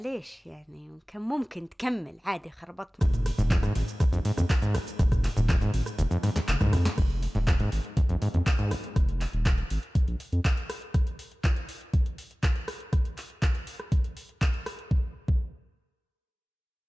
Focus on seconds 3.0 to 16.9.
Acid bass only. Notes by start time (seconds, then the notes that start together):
3.01 F2
3.38 G#2
3.51 F2
3.63 G#2
4.00 D#2
4.13 F2
4.25 G#2
4.37 D#2
4.62 G#2
4.75 F1
4.99 F2
5.37 G#2
5.49 F2
5.61 G#2
5.99 D#2
6.11 F2
6.23 G#2
6.36 D#2
6.61 G#2
6.73 F1
6.98 F2
7.35 G#2
7.47 F2
7.60 G#2
7.97 D#2
8.09 F2
8.22 G#2
8.34 D#2
8.59 G#2
8.71 F1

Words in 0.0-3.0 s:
ليش يعني؟ كان ممكن تكمل. عادي خربطت